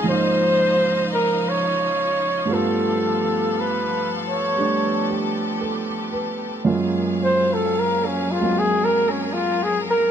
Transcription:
Already playing: C#2 G#2 F3 G#3 D#4 F4 D#5 F5
0.04 G#2 F3 A#3 C#4 D#4
0.09 C5
1.14 A#4
1.49 C#5
2.46 G2 G3 A3
2.50 B3 F4 A4
3.60 B4
4.29 C#5
4.57 G3 A3 D4 G4
5.10 G4
5.61 A4
6.12 B4
6.65 F#2 F#3 G#3 A#3 F4 G#4 F5
7.24 C5
7.54 A4
7.79 A#4
8.06 C#4
8.31 F4
8.39 G#3 A#3 C4 F#4
8.59 G#4
8.78 A#4
8.85 A#4
9.10 C#4
9.33 F4
9.63 G#4
9.90 A#4

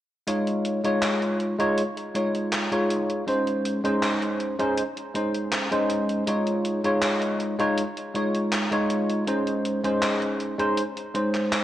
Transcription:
0.27 G#3 D#4 F4 C#5, closed hi-hat
0.47 closed hi-hat
0.65 closed hi-hat
0.84 G#3 D#4 F4 C#5, closed hi-hat
1.02 clap, closed hi-hat
1.22 closed hi-hat
1.40 closed hi-hat
1.59 G#3 D#4 F4 C#5, closed hi-hat
1.78 closed hi-hat
1.97 closed hi-hat
2.14 G#3 D#4 F4 C#5, closed hi-hat
2.35 closed hi-hat
2.52 clap, closed hi-hat
2.71 G#3 D#4 F4 C#5, closed hi-hat
2.90 closed hi-hat
3.10 closed hi-hat
3.27 G#3 C#4 D#4 C5, closed hi-hat
3.47 closed hi-hat
3.65 closed hi-hat
3.84 G#3 C#4 D#4 C5, closed hi-hat
4.03 clap, closed hi-hat
4.22 closed hi-hat
4.40 closed hi-hat
4.59 G#3 C#4 D#4 C5, closed hi-hat
4.78 closed hi-hat
4.97 closed hi-hat
5.14 G#3 C#4 D#4 C5, closed hi-hat
5.35 closed hi-hat
5.52 clap, closed hi-hat
5.71 G#3 C#4 D#4 C5, closed hi-hat
5.90 closed hi-hat
6.09 closed hi-hat
6.27 G#3 D#4 F4 C#5, closed hi-hat
6.47 closed hi-hat
6.65 closed hi-hat
6.84 G#3 D#4 F4 C#5, closed hi-hat
7.02 clap, closed hi-hat
7.22 closed hi-hat
7.40 closed hi-hat
7.59 G#3 D#4 F4 C#5, closed hi-hat
7.78 closed hi-hat
7.97 closed hi-hat
8.14 G#3 D#4 F4 C#5, closed hi-hat
8.34 closed hi-hat
8.52 clap, closed hi-hat
8.71 G#3 D#4 F4 C#5, closed hi-hat
8.90 closed hi-hat
9.09 closed hi-hat
9.27 G#3 C#4 D#4 C5, closed hi-hat
9.47 closed hi-hat
9.65 closed hi-hat
9.84 G#3 C#4 D#4 C5, closed hi-hat
10.03 clap, closed hi-hat
10.22 closed hi-hat
10.40 closed hi-hat
10.59 G#3 C#4 D#4 C5, closed hi-hat
10.78 closed hi-hat
10.97 closed hi-hat
11.14 G#3 C#4 D#4 C5, closed hi-hat
11.35 clap, closed hi-hat
11.53 clap, closed hi-hat

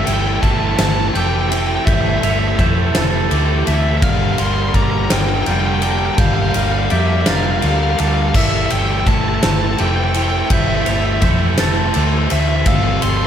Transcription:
Already playing: G3 G4 C5 E5 A5 E6
0.01 E5
0.06 G1 A2 E3 A3 C4 E4 A4 G5, ride
0.14 G5
0.22 G5
0.27 G5
0.36 G5
0.41 G1 A2 E3 A3 C4 E4 A4 E5 A5, kick, ride
0.51 A5
0.59 A5
0.67 A5
0.77 G1 A2 E3 A3 C4 E4 A4 A5, snare, ride
0.84 A5
0.92 A5
1.00 A5
1.08 A5
1.13 F1 A2 E3 A3 C4 E4 G4 A4 G5 G6, ride
1.20 G5
1.27 G5
1.34 G5
1.42 G5
1.49 A2 E3 A3 C4 E4 A4 G5, ride
1.57 G5
1.67 G5
1.75 G5
1.86 G1 A2 E3 G3 A3 C4 E4 A4 E5 G6, kick, ride
1.94 E5
2.01 E5
2.09 E5
2.18 E5
2.22 G1 A2 E3 A3 C4 E4 A4 E5 F7, ride
2.31 E5
2.39 E5
2.48 E5
2.56 F2 A2 E3 A3 C4 E5, kick, ride
2.60 E4 A4 G6
2.95 F1 A2 E3 A3 C4 E4 A4 A6, snare, ride
3.30 D2 A2 E3 A3 C4 E4 G4 A4, ride
3.67 D2 A2 E3 A3 C4 E4 A4 E5, ride
3.74 E5
3.82 E5
3.89 E5
3.97 E5
4.02 G1 G2 D3 G3 A#3 D4 F4 A#4 D5 F5 A#5 F6, kick, ride
4.10 F5
4.18 F5
4.25 F5
4.33 F5
4.38 G1 G2 D3 G3 A#3 D4 A#4 C6, ride
4.46 C6
4.54 C6
4.62 C6
4.69 C6
4.74 G1 G2 D3 G3 A#3 D4 A#4 D5 A#5, kick, ride
4.83 A#5
4.90 A#5
4.98 A#5
5.05 A#5
5.10 G1 G2 D3 G3 A#3 D4 A#4 G5, snare, ride
5.20 G5
5.28 G5
5.35 G5
5.42 G2 G5
5.46 F1 D3 G3 A#3 D4 F4 A#4 G6, ride
5.51 G5
5.60 G5
5.67 G5
5.74 G5
5.82 G2 D3 G3 A#3 D4 A#4 G5, ride
5.91 G5
5.98 G5
6.06 G5
6.14 G1 G5, kick, ride
6.18 G2 D3 G3 A#3 D4 A#4 F5 G6
6.27 F5
6.34 F5
6.42 F5
6.49 F5
6.54 G1 G2 D3 G3 A#3 D4 A#4 F5 F6, ride
6.63 F5
6.72 F5
6.79 F5
6.85 F5
6.90 F2 G2 D3 G3 A#3 D4 A#4 D5 E5 G6, ride
6.99 E5
7.07 E5
7.13 E5
7.21 E5
7.26 F1 G2 D3 G3 A#3 D4 A#4 F5 A6, snare, ride
7.35 F5
7.43 F5
7.51 F5
7.58 F4 F5, ride
7.63 D2 G2 D3 G3 A#3 D4 A#4 F5
7.76 F5
7.83 F5
7.91 F5
7.98 D2 G2 D3 G3 A#3 D4 A#4 F5, ride
8.08 F5
8.14 F5
8.23 F5
8.29 F5
8.34 G1 A2 E3 G3 A3 C4 E4 A4 C5 E5 G5 C6 E6, kick, crash
8.43 E5
8.51 E5
8.57 E5
8.66 E5
8.70 G1 A2 E3 A3 C4 E4 A4 G5, ride
8.79 G5
8.86 G5
8.93 G5
9.00 G5
9.07 G1 A2 E3 A3 C4 E4 A4 E5 A5, kick, ride
9.15 A5
9.21 A5
9.29 A5
9.35 A5
9.43 G1 A2 E3 A3 C4 E4 A4 A5, snare, ride
9.51 A5
9.59 A5
9.65 A5
9.73 A5
9.78 F1 A2 E3 A3 C4 E4 G4 A4 G5 G6, ride
9.87 G5
9.96 G5
10.04 G5
10.14 A2 E3 A3 C4 E4 A4 G5, ride
10.23 G5
10.31 G5
10.38 G5
10.46 A2 G5, ride
10.50 G1 E3 G3 A3 C4 E4 A4 E5 G6, kick
10.61 E5
10.68 E5
10.75 E5
10.82 E5, ride
10.86 G1 A2 E3 A3 C4 E4 A4 F7
10.91 E5
10.99 E5
11.06 E5
11.14 E5
11.22 F2 A2 E3 A3 C4 E4 A4 E5 G6, kick, ride
11.58 F1 A2 E3 A3 C4 E4 A4 A6, snare, ride
11.94 D2 A2 E3 A3 C4 E4 G4 A4, ride
12.30 D2 A2 E3 A3 C4 E4 A4 E5, ride
12.40 E5
12.49 E5
12.56 E5
12.66 G1 F2 C3 F3 G3 A3 C4 F4 A4 F5 C6 E6, kick, ride
12.76 F5
12.84 F5
12.93 F5
13.02 G1 F2 C3 F3 A3 C4 F4 A4 C6, ride
13.10 C6
13.17 C6

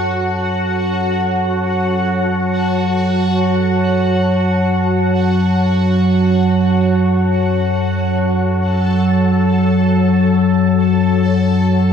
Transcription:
Already playing: F#2 F#3 F#4 C#5 F#5 A5
8.61 A4 A5

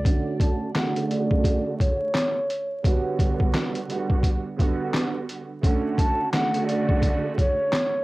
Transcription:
0.05 D3 A3 C#4 F#4, kick, closed hi-hat
0.39 A5, kick, closed hi-hat
0.74 C#3 D3 A3 F#4 F#5, snare, clap, closed hi-hat
0.96 closed hi-hat
1.09 D5, closed hi-hat
1.31 kick
1.44 kick, closed hi-hat
1.79 C#5, kick, closed hi-hat
2.15 snare, clap, closed hi-hat
2.50 closed hi-hat
2.84 D3 G3 B3 F#4, kick, closed hi-hat
3.19 kick, closed hi-hat
3.40 kick
3.54 snare, clap, closed hi-hat
3.75 closed hi-hat
3.89 D3 G3 B3 F#4, closed hi-hat
4.10 kick
4.23 kick, closed hi-hat
4.57 D3 G3 B3 F#4, kick, closed hi-hat
4.94 snare, clap, closed hi-hat
5.29 closed hi-hat
5.63 D3 A3 C#4 F#4, kick, closed hi-hat
5.97 A5, kick, closed hi-hat
6.32 C#3 D3 A3 F#4 F#5, snare, clap, closed hi-hat
6.54 closed hi-hat
6.67 D5, closed hi-hat
6.89 kick
7.02 kick, closed hi-hat
7.38 C#5, kick, closed hi-hat
7.73 snare, clap, closed hi-hat

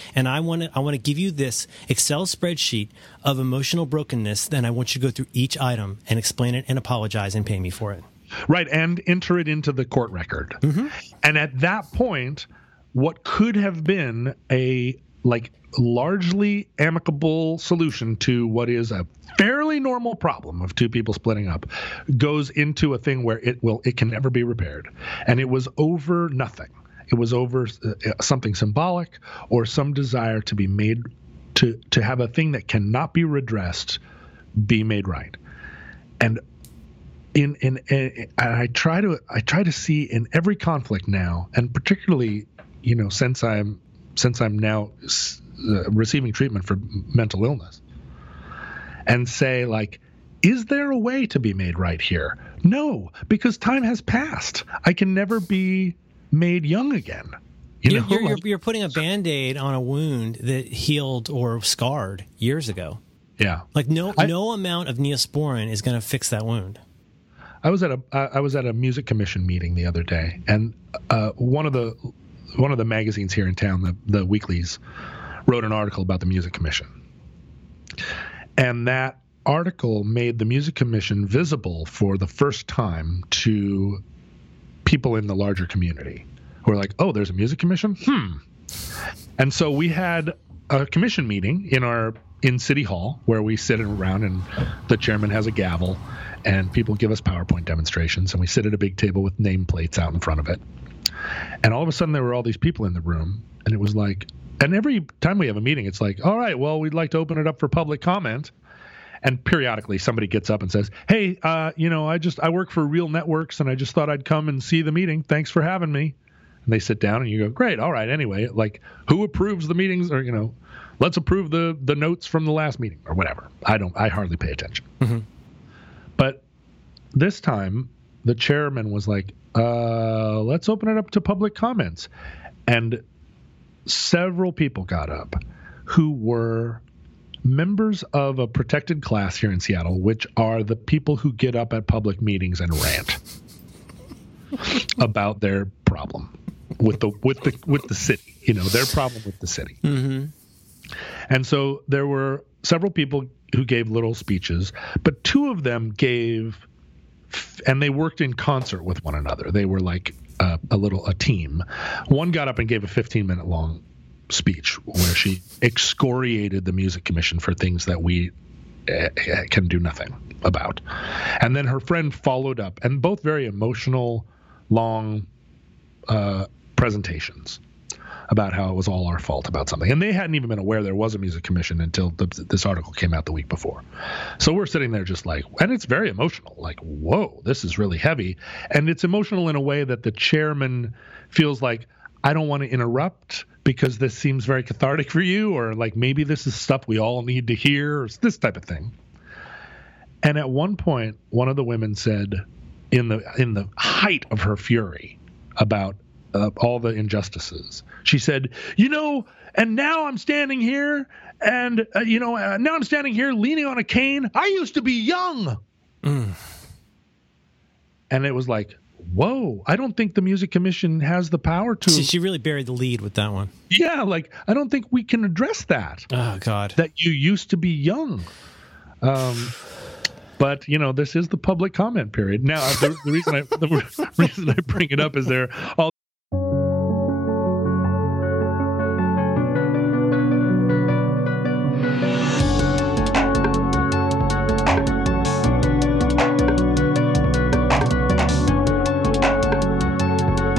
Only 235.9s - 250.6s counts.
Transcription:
236.32 F#2 F#3 C#4 A4 C#5
236.51 C#3 F#4
236.70 A5
236.89 A3 C#4
237.08 C#4 F#4
237.27 A3 A5
237.46 F#3
237.65 C#3 F#4
237.84 F#2 A5
238.03 C#3
238.22 F#4
238.41 A3 A5
238.60 C#4
238.79 A3 F#4
238.98 F#3 A5
239.17 C#3 C#4
239.36 B2 F#3 B3 D4 B4
239.55 D3 B4
239.74 D5
239.93 B3 D4
240.12 B4 C#5
240.31 B3 D5
240.50 F#3
240.69 D3 B4
240.88 B2 D5
241.08 D3
241.26 B4
241.45 B3 D5
241.64 C#3, reverse cymbal
241.83 B3 B4
242.02 F#3 D5
242.21 D3 D4
242.39 F#1 F#2 C#4 A4 C#5 F#5 C#6, closed hi-hat, crash, impact
242.59 F#1 C#3 F#4, closed hi-hat
242.78 A5, closed hi-hat
242.97 F#1 A3 C#4, closed hi-hat
243.06 closed hi-hat
243.15 C#4 F#4, clap, closed hi-hat
243.35 F#1 A3 A5, closed hi-hat
243.44 cross-stick
243.54 F#3, closed hi-hat
243.73 C#2 C#3 F#4, closed hi-hat
243.91 F#2 A5, closed hi-hat
244.11 C#3, closed hi-hat
244.20 F#1
244.30 F#4, closed hi-hat
244.49 F#1 A3 A5, closed hi-hat
244.58 closed hi-hat
244.67 F#2 C#4, clap, closed hi-hat
244.77 F#1, cross-stick
244.87 F#1 A3 F#4, closed hi-hat
245.06 A1 F#3 A5, closed hi-hat
245.25 C#3 C#4, open hi-hat
245.44 B1 B2 D4 B4, closed hi-hat
245.62 A1 D3 B4, closed hi-hat
245.82 D5, closed hi-hat
246.00 B1 B3 D4, closed hi-hat
246.10 closed hi-hat
246.19 B4 C#5, clap, closed hi-hat
246.39 B1 B3 D5, closed hi-hat
246.48 cross-stick
246.57 F#3, closed hi-hat
246.77 D3 B4, closed hi-hat
246.96 B2 D5, closed hi-hat
247.15 B1 D3, closed hi-hat
247.24 B1
247.34 B4, closed hi-hat
247.52 B1 B3 D5, cross-stick, closed hi-hat
247.72 C#3, clap, closed hi-hat
247.76 closed hi-hat
247.81 B2, cross-stick, closed hi-hat
247.86 closed hi-hat
247.90 B1 B3 B4, closed hi-hat
248.10 D2 F#3 D5, closed hi-hat
248.19 clap, closed hi-hat
248.29 D3 D4, open hi-hat
248.47 F#1 F#2 C#4 A4 C#5 F#5, closed hi-hat
248.67 F#1 C#3 F#4, closed hi-hat
248.86 A5, closed hi-hat
249.04 F#1 A3 C#4, closed hi-hat
249.14 closed hi-hat
249.23 C#4 F#4, clap, closed hi-hat
249.42 F#1 A3 A5, closed hi-hat
249.52 cross-stick
249.61 F#3, closed hi-hat
249.81 C#2 C#3 F#4, closed hi-hat
249.99 F#2 A5, closed hi-hat
250.18 C#3, closed hi-hat
250.28 F#1
250.37 F#4, closed hi-hat

